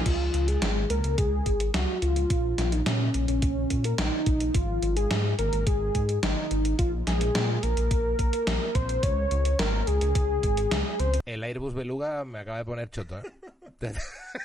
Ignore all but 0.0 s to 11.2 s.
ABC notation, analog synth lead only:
X:1
M:4/4
L:1/16
Q:1/4=107
K:Db
V:1 name="Analog synth lead"
F3 A3 B2 A4 G2 F2- | F3 E D3 D4 B E4 | F3 A3 B2 A4 E4 | F2 A4 B8 c2 |
d4 B2 A8 c2 |]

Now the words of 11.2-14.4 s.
el Airbus Beluga me acaba de poner choto, ¿eh? te,